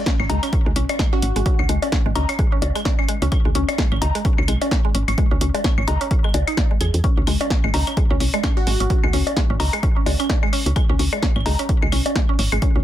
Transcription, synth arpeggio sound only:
0.06 C#4
0.20 C#4
0.30 G#3
0.43 C#4
0.53 C#4
0.66 G#3
0.76 C#4
0.89 C#4
0.99 G#3
1.13 C#4
1.23 C#4
1.36 G#3
1.46 C#4
1.59 C#4
1.69 G#3
1.83 C#4
1.92 C#4
2.06 G#3
2.16 C#4
2.29 C#4
2.39 G#3
2.52 C#4
2.62 C#4
2.75 G#3
2.85 C#4
2.99 C#4
3.08 G#3
3.22 C#4
3.32 C#4
3.45 G#3
3.55 C#4
3.69 C#4
3.78 G#3
3.92 C#4
4.01 C#4
4.15 G#3
4.25 C#4
4.38 C#4
4.48 G#3
4.61 C#4
4.71 C#4
4.85 G#3
4.95 C#4
5.08 C#4
5.18 G#3
5.31 C#4
5.41 C#4
5.54 G#3
5.64 C#4
5.78 C#4
5.88 G#3
6.01 C#4
6.11 C#4
6.24 G#3
6.34 G#3
6.48 D#4
6.71 G#3
6.81 G#4
7.04 C#4
7.17 C#4
7.27 G#3
7.41 C#4
7.50 C#4
7.64 G#3
7.74 C#4
7.87 C#4
7.97 G#3
8.10 C#4
8.20 C#4
8.34 G#3
8.44 C#4
8.57 C#4
8.67 G#3
8.80 C#4
8.90 C#4
9.04 G#3
9.13 C#4
9.27 C#4
9.37 G#3
9.50 C#4
9.60 C#4
9.73 G#3
9.83 C#4
9.96 C#4
10.06 G#3
10.20 C#4
10.29 C#4
10.43 G#3
10.53 C#4
10.66 C#4
10.76 G#3
10.89 C#4
10.99 C#4
11.13 G#3
11.22 C#4
11.36 C#4
11.46 G#3
11.59 C#4
11.69 C#4
11.82 G#3
11.92 C#4
12.06 C#4
12.16 G#3
12.29 C#4
12.39 C#4
12.52 G#3
12.62 C#4
12.76 C#4

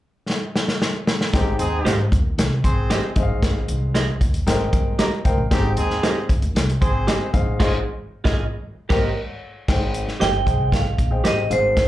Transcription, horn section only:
1.33 C4 D#4 G4
1.59 C4 D#4 G#4
2.64 C4 G#4 C5
5.51 C4 D#4 G4
5.78 C4 D#4 G#4
6.81 C4 G#4 C5

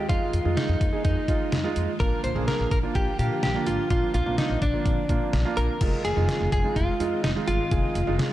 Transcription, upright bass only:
0.10 F2
0.33 F2
0.45 F2
0.69 F2
0.81 F2
1.05 F2
1.28 F3
1.52 F2
1.76 F2
2.00 A#1
2.24 A#1
2.36 A#1
2.60 A#1
2.71 A#1
2.95 A#1
3.19 A#2
3.43 A#1
3.67 G#1
3.90 A#1
4.14 A#1
4.26 A#1
4.50 A#1
4.62 A#1
4.86 A#1
5.09 A#2
5.33 A#1
5.57 A#1
5.81 F1
6.05 F1
6.17 F1
6.41 F1
6.52 F1
6.76 F1
7.00 F2
7.24 F1
7.48 G1
7.71 F1
7.95 F1
8.07 F1

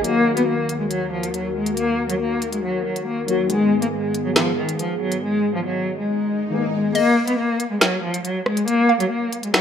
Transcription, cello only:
0.05 A#3
0.37 B3
0.47 A#3
0.80 G#3
0.91 F#3
1.12 F3
1.34 F#3
1.55 G#3
1.77 A#3
2.09 F#3
2.20 A#3
2.53 G#3
2.64 F#3
2.85 F#3
3.07 A#3
3.28 F#3
3.50 G#3
3.82 A#3
3.93 G#3
4.25 F#3
4.36 F3
4.58 D#3
4.79 F3
5.01 F#3
5.23 G#3
5.55 F3
5.66 F#3
5.98 G#3
6.52 A#3
6.74 G#3
6.95 A#3
7.27 B3
7.38 A#3
7.70 G#3
7.81 F#3
8.03 F3
8.24 F#3
8.46 G#3
8.68 A#3
9.00 F#3
9.11 A#3
9.43 G#3
9.54 F#3

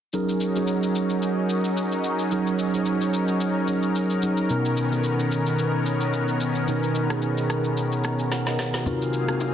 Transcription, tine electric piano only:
0.13 F#3 C#4 D#4 G#4 A#4
0.56 F#3 C#4 D#4 G#4 C#5
2.32 F#3 C#4 D#4 G#4 A#4
2.74 F#3 C#4 D#4 G#4 C5
2.82 C#5
3.68 F#3 C#4 D#4 G#4 C#5
4.22 F#3 C#4 D#4 G#4 A#4
4.50 B2 B3 C#4 D#4 A#4
4.92 B2 B3 C#4 D#4 A4
5.00 A#4
6.68 B2 B3 C#4 D#4 A#4
7.10 B2 B3 C#4 D#4 G#4
8.05 A#5
8.20 G#5
8.32 F#5
8.47 A#4 D#5
8.60 G#4 C#5 F#5
8.75 F#4
8.86 C3 C4 D#4 F4 F#4 A#4
9.28 C3 C4 D#4 F4 F#4 A#4

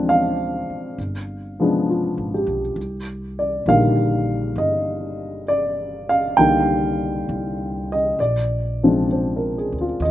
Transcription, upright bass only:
Already playing: D2
0.70 muted upright bass stroke
0.98 G1
2.18 G#1
2.47 B1
2.76 C2
3.66 A#1
4.56 G1
6.38 C2
7.29 C2
8.19 A#1
9.72 D2
10.00 D#2

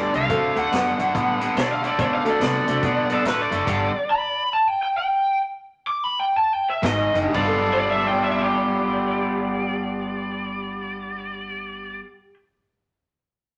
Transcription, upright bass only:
0.15 C2
0.30 D2
0.56 D2
0.72 F#2
0.99 F#2
1.15 A2
1.56 B2
1.99 D3
2.40 C3
2.67 C3
2.83 B2
3.24 A2
3.51 F#1
3.67 G1
6.83 G#1
7.14 F#1
7.34 G1

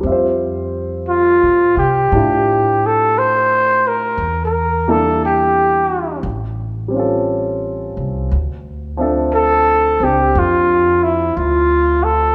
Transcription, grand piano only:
0.01 G3 C4
0.06 F4 E5
0.12 C5
2.13 D4 E4 F4 G4
4.88 G3 A#3 D4 E4 G4
6.88 G3 C4
6.94 C#4 F4
6.99 A4
8.97 F3 C4 D4 E5
9.02 A4
10.01 C4 D4 G4

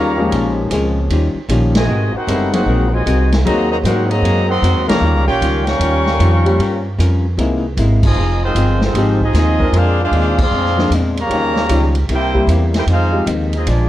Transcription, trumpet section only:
Already playing: G4 C#5 F5 A#5
1.77 F#4 C5 D#5 G#5
2.16 D#4 A#4 C5 F#5
2.55 D#4 A#4 C5 F#5
2.94 F#4 C5 D#5 G#5
3.45 F#4 C5 D#5 A#5
3.71 F#4 C5 D#5 A#5
3.85 D#4 A#4 C5 F#5
4.10 F#4 C5 D#5 A#5
4.49 A#4 D#5 F#5 C6
4.88 G4 C#5 F5 A#5
5.26 F4 A#4 C#5 G5
5.68 A#4 F5 G5 C#6
8.05 C4 F4 G#4 D#5
8.44 G#3 D#4 F4 C5
8.84 G#3 D#4 F4 C5
9.24 C4 F4 G#4 D#5
9.77 D4 G#4 C5 F5
10.03 D4 G#4 C5 F5
10.42 G#4 D5 F5 C6
11.21 G4 C#5 F5 A#5
12.14 E4 A#4 C5 G5
12.78 E4 A#4 C5 G5
12.91 D#4 G#4 C5 F5
13.55 C4 F4 G#4 D#5
13.69 A#3 F4 G#4 D5

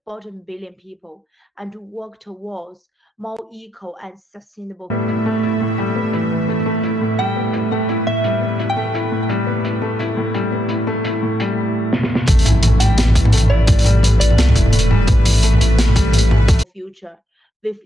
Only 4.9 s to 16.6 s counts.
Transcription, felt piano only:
Already playing: A2 G3 A3 E4
4.90 B3
5.09 E4
5.26 A3
5.43 E4
5.61 A2
5.78 G3
5.96 B3
6.13 E3
6.31 E3
6.48 A3
6.66 A3
6.83 E4
7.01 A2
7.18 G3
7.36 B3
7.54 E4
7.71 A3
7.89 E4
8.07 A2
8.24 G3
8.41 B3
8.59 E4
8.77 A3
8.94 E4
9.12 A2
9.29 G3
9.47 B3
9.64 E4
9.82 A3
9.99 E4
10.17 A2
10.34 G3
10.52 B3
10.70 E4
10.87 A3
11.05 E4
11.22 A2
11.40 G3
12.27 A3
12.45 E4
12.63 A2
12.80 G3
12.98 B3
13.16 E4
13.33 A3
13.50 E4
13.68 A2
13.85 G3
14.03 B3
14.20 E4
14.38 A3
14.55 E4
14.73 A2
14.91 G3
15.08 B3
15.26 E4
15.43 A3
15.60 E4
15.78 A2
15.96 G3
16.13 B3
16.31 E4
16.49 A3

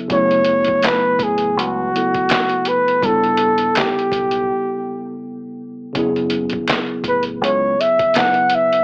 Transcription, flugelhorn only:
0.13 C#5
0.86 B4
1.23 G#4
1.59 F#4
2.68 B4
3.05 A4
3.78 G4
7.09 B4
7.44 C#5
7.80 E5
8.17 F#5
8.55 E5

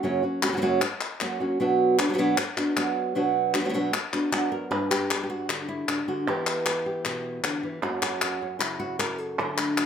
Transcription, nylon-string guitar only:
0.03 F#2 C#3 F#3 A#3 C#4 F#4
0.23 F#3 A#3 C#4 F#4
0.42 F#3 A#3 C#4 F#4
0.48 C#3 F#3 A#3 C#4 F#4
0.52 C#3 F#3 A#3 C#4 F#4
0.57 C#3 F#3 A#3 C#4 F#4
0.62 F#2 C#3 F#3 A#3 C#4 F#4
0.82 muted nylon-string guitar stroke
1.21 F#3 A#3 C#4 F#4
1.40 F#3 A#3 C#4 F#4
1.60 B2 F#3 B3 D4 F#4
1.99 B3 D4 F#4
2.09 F#3 B3 D4 F#4
2.14 F#3 B3 D4 F#4
2.18 B2 F#3 B3 D4 F#4
2.38 muted nylon-string guitar stroke
2.57 B3 D4 F#4
2.76 F#3 B3 D4 F#4
3.15 B2 F#3 B3 D4 F#4
3.54 B3 D4 F#4
3.60 F#3 B3 D4 F#4
3.65 F#3 B3 D4 F#4
3.69 F#3 B3 D4 F#4
3.74 B2 F#3 B3 D4 F#4
3.93 muted nylon-string guitar stroke
4.13 B3 D4 F#4
4.32 F#3 B3 D4 F#4
4.52 A#4
4.71 G2 B4
4.91 G4
5.11 D4
5.23 G4
5.30 F#4
5.49 D3
5.68 E4
5.88 C#3 D4
6.08 D3 F#4
6.27 E3 B3 E4 G4
6.67 G4
6.86 G4
7.05 B2
7.44 D3
7.63 E3
7.82 F#2 F#3 A#3 C#4 F#4
8.02 F#4
8.23 C#4
8.42 C#4
8.59 C#3 E4
8.80 F#4
8.99 A#4
9.18 A4
9.39 D3 F#3 A3 D4
9.59 A3
9.79 F#4

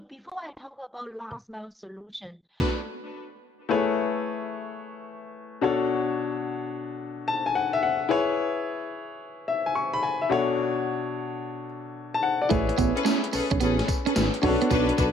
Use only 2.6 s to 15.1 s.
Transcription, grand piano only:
3.69 A3 E4 G#4 B4 C#5
5.61 B2 D4 F#4 A4 C#5
7.28 A5
7.46 G#5
7.55 F#5
7.73 E5
7.83 F#5
8.09 E4 G#4 B4 C#5
9.48 E5
9.66 G#5
9.75 C#6
9.93 B5
10.03 G#5
10.22 E5
10.29 B2 D4 F#4 A4 C#5
12.14 A5
12.23 F#5
12.42 D5
12.49 E4 G#4 B4 C#5
14.42 C#4 F#4 A4 C#5
14.48 D4

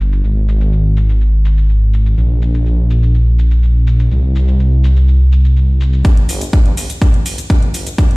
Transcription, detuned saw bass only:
Already playing: G1
0.24 G#1
2.18 A#1
4.11 C2
6.05 G1
6.29 G1
6.53 G1
6.66 G2
6.77 G1
7.02 G1
7.26 G1
7.50 G1
7.62 G1
7.74 G1
7.98 G#1

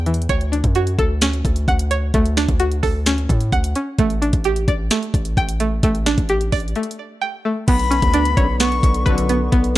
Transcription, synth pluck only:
Already playing: D4 E5 G5
0.06 E3
0.29 C#5
0.52 D4
0.76 F#4
0.99 A4
1.22 C#4
1.68 F#5
1.91 C#5
2.14 A3
2.37 D4
2.60 F#4
2.83 A4
3.07 C#4
3.52 F#5
3.76 C#4
3.99 A3
4.22 D4
4.45 G4
4.68 D5
4.91 A3
5.37 G5
5.60 A3
5.84 A3
6.06 D4
6.30 G4
6.52 D5
6.76 A3
7.21 G5
7.45 A3
7.68 B3
7.91 C#4
8.14 D4
8.37 C#5
8.60 B3
9.06 B4
9.29 B3
9.52 B3

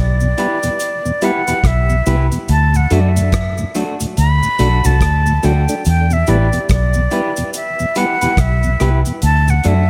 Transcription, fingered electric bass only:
Already playing: B1
1.64 B1
2.07 C2
2.49 D2
2.91 F#2
4.18 D2
4.60 B1
4.85 C2
5.01 D2
5.44 D2
5.87 E2
6.28 A1
6.70 B1
8.38 B1
8.81 C2
9.23 D2
9.66 F#2

